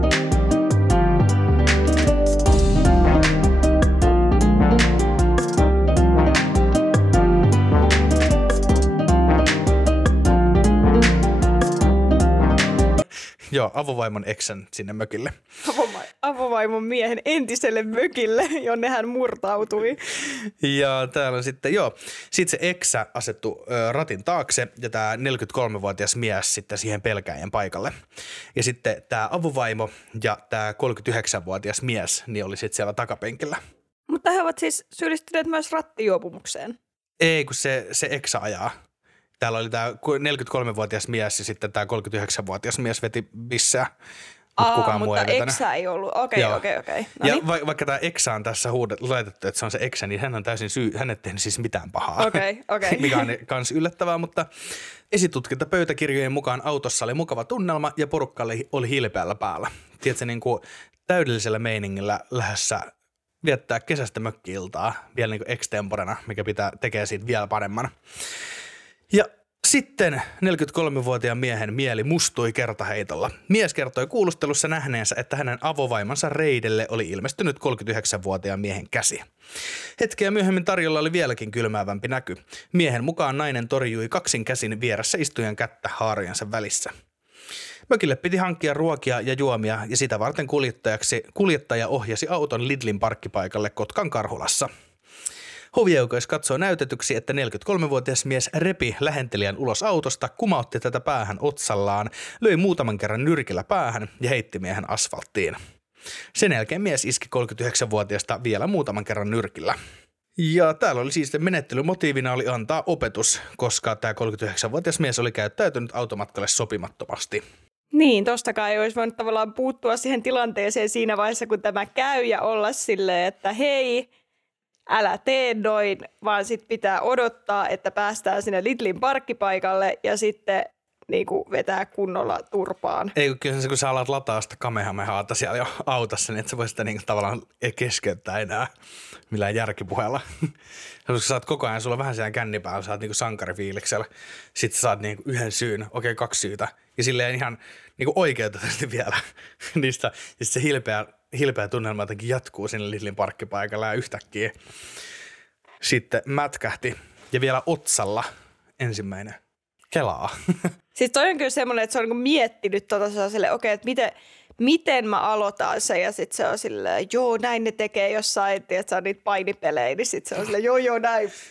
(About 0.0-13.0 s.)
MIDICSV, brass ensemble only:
0, 0, Header, 1, 2, 480
1, 0, Start_track
1, 0, Key_signature, -3, "minor"
1, 0, Tempo, 389610
1, 1109, Time_signature, 4, 2, 24, 8
1, 16043, End_track
2, 0, Start_track
2, 0, Title_t, "Brass ensemble"
2, 0, Program_c, 0, 61
2, 3028, Note_on_c, 0, 43, 83
2, 3028, Note_on_c, 0, 48, 89
2, 3028, Note_on_c, 0, 51, 89
2, 3136, Note_off_c, 0, 43, 0
2, 3136, Note_off_c, 0, 48, 0
2, 3136, Note_off_c, 0, 51, 0
2, 3748, Note_on_c, 0, 43, 97
2, 3748, Note_on_c, 0, 51, 116
2, 3749, Note_on_c, 0, 48, 99
2, 4204, Note_off_c, 0, 43, 0
2, 4204, Note_off_c, 0, 51, 0
2, 4205, Note_off_c, 0, 48, 0
2, 4948, Note_on_c, 0, 41, 90
2, 4949, Note_on_c, 0, 46, 79
2, 4949, Note_on_c, 0, 50, 93
2, 5057, Note_off_c, 0, 41, 0
2, 5057, Note_off_c, 0, 46, 0
2, 5057, Note_off_c, 0, 50, 0
2, 5668, Note_on_c, 0, 41, 106
2, 5668, Note_on_c, 0, 46, 97
2, 5668, Note_on_c, 0, 50, 113
2, 6124, Note_off_c, 0, 41, 0
2, 6124, Note_off_c, 0, 46, 0
2, 6124, Note_off_c, 0, 50, 0
2, 6869, Note_on_c, 0, 43, 95
2, 6869, Note_on_c, 0, 48, 83
2, 6869, Note_on_c, 0, 51, 95
2, 6977, Note_off_c, 0, 43, 0
2, 6977, Note_off_c, 0, 48, 0
2, 6977, Note_off_c, 0, 51, 0
2, 7589, Note_on_c, 0, 43, 97
2, 7589, Note_on_c, 0, 48, 103
2, 7589, Note_on_c, 0, 51, 117
2, 8045, Note_off_c, 0, 43, 0
2, 8045, Note_off_c, 0, 48, 0
2, 8045, Note_off_c, 0, 51, 0
2, 8788, Note_on_c, 0, 43, 85
2, 8788, Note_on_c, 0, 47, 87
2, 8788, Note_on_c, 0, 50, 90
2, 8896, Note_off_c, 0, 43, 0
2, 8896, Note_off_c, 0, 47, 0
2, 8896, Note_off_c, 0, 50, 0
2, 9508, Note_on_c, 0, 43, 100
2, 9508, Note_on_c, 0, 47, 91
2, 9508, Note_on_c, 0, 50, 109
2, 9964, Note_off_c, 0, 43, 0
2, 9964, Note_off_c, 0, 47, 0
2, 9964, Note_off_c, 0, 50, 0
2, 10707, Note_on_c, 0, 48, 87
2, 10707, Note_on_c, 0, 51, 90
2, 10708, Note_on_c, 0, 43, 82
2, 10816, Note_off_c, 0, 43, 0
2, 10816, Note_off_c, 0, 48, 0
2, 10816, Note_off_c, 0, 51, 0
2, 11428, Note_on_c, 0, 43, 96
2, 11428, Note_on_c, 0, 48, 102
2, 11428, Note_on_c, 0, 51, 120
2, 11884, Note_off_c, 0, 43, 0
2, 11884, Note_off_c, 0, 48, 0
2, 11884, Note_off_c, 0, 51, 0
2, 12628, Note_on_c, 0, 41, 90
2, 12628, Note_on_c, 0, 46, 80
2, 12628, Note_on_c, 0, 50, 94
2, 12736, Note_off_c, 0, 41, 0
2, 12737, Note_off_c, 0, 46, 0
2, 12737, Note_off_c, 0, 50, 0
2, 13348, Note_on_c, 0, 41, 107
2, 13348, Note_on_c, 0, 46, 98
2, 13348, Note_on_c, 0, 50, 113
2, 13804, Note_off_c, 0, 41, 0
2, 13804, Note_off_c, 0, 46, 0
2, 13804, Note_off_c, 0, 50, 0
2, 14548, Note_on_c, 0, 43, 89
2, 14549, Note_on_c, 0, 48, 86
2, 14549, Note_on_c, 0, 51, 98
2, 14657, Note_off_c, 0, 43, 0
2, 14657, Note_off_c, 0, 48, 0
2, 14657, Note_off_c, 0, 51, 0
2, 15269, Note_on_c, 0, 43, 96
2, 15269, Note_on_c, 0, 48, 102
2, 15269, Note_on_c, 0, 51, 111
2, 15725, Note_off_c, 0, 43, 0
2, 15725, Note_off_c, 0, 48, 0
2, 15725, Note_off_c, 0, 51, 0
2, 16043, End_track
0, 0, End_of_file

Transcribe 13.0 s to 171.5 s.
Joo, avovaimon eksen sinne mökille. Avova- avovaimon miehen entiselle mökille, jonne hän murtautui. Ja täällä on sitten, joo, sitten se eksä asettu ö, ratin taakse ja tämä 43-vuotias mies sitten siihen pelkäjän paikalle. Ja sitten tämä avovaimo ja tämä 39-vuotias mies niin oli sitten siellä takapenkillä. Mutta he ovat siis syyllistyneet myös rattijuopumukseen. Ei, kun se, se eksä ajaa. Täällä oli tämä 43-vuotias mies ja sitten tämä 39-vuotias mies veti bissää. Mutta kukaan muu mutta ei eksä ei ollut. Okei, okei, okei. No Ja niin. va- vaikka tämä eksä on tässä huudet, laitettu, että se on se eksä, niin hän on täysin syy, hän ei tehnyt siis mitään pahaa. Okei, okei. Mikä on kans yllättävää, mutta esitutkintapöytäkirjojen mukaan autossa oli mukava tunnelma ja porukka oli, oli hilpeällä päällä. Tiedätkö, niin kuin täydellisellä meiningillä lähdössä viettää kesästä mökkiiltaa vielä niin extemporena, mikä pitää tekee siitä vielä paremman. Ja Sitten 43-vuotiaan miehen mieli mustui kertaheitolla. Mies kertoi kuulustelussa nähneensä, että hänen avovaimansa reidelle oli ilmestynyt 39-vuotiaan miehen käsi. Hetkeä myöhemmin tarjolla oli vieläkin kylmäävämpi näky. Miehen mukaan nainen torjui kaksin käsin vieressä istujan kättä haarojensa välissä. Mökille piti hankkia ruokia ja juomia ja sitä varten kuljettajaksi, kuljettaja ohjasi auton Lidlin parkkipaikalle Kotkan Karhulassa. Hovioikeus katsoi näytetyksi, että 43-vuotias mies repi lähentelijän ulos autosta, kumautti tätä päähän otsallaan, löi muutaman kerran nyrkillä päähän ja heitti miehen asfalttiin. Sen jälkeen mies iski 39-vuotiaasta vielä muutaman kerran nyrkillä. Ja täällä oli siis menettelymotiivina oli antaa opetus, koska tämä 39-vuotias mies oli käyttäytynyt automatkalle sopimattomasti. Niin, tostakaan ei olisi voinut tavallaan puuttua siihen tilanteeseen siinä vaiheessa, kun tämä käy ja olla silleen, että hei, älä tee noin, vaan sitten pitää odottaa, että päästään sinne Lidlin parkkipaikalle ja sitten niin kuin vetää kunnolla turpaan. Ei, kyllä se, kun sä alat lataa sitä kamehamehaata siellä jo autossa, niin et sä voi sitä niin tavallaan keskeyttää enää millään järkipuheella. Koska sä saat koko ajan, sulla on vähän siellä kännipäällä, sä oot niin sankarifiiliksellä. Sitten sä saat niin yhden syyn, okei okay, kaksi syytä. Ja silleen ihan niin oikeutetusti vielä niistä. Ja se hilpeä, hilpeä tunnelma jotenkin jatkuu sinne Lidlin parkkipaikalla ja yhtäkkiä sitten mätkähti. Ja vielä otsalla ensimmäinen kelaa. Siis toi on kyllä semmoinen, että se on niin miettinyt tota okei, okay, että miten, miten mä aloitan se ja sitten se on silleen, joo näin ne tekee jossain, että se on niitä painipelejä, niin sitten se on silleen, joo joo näin.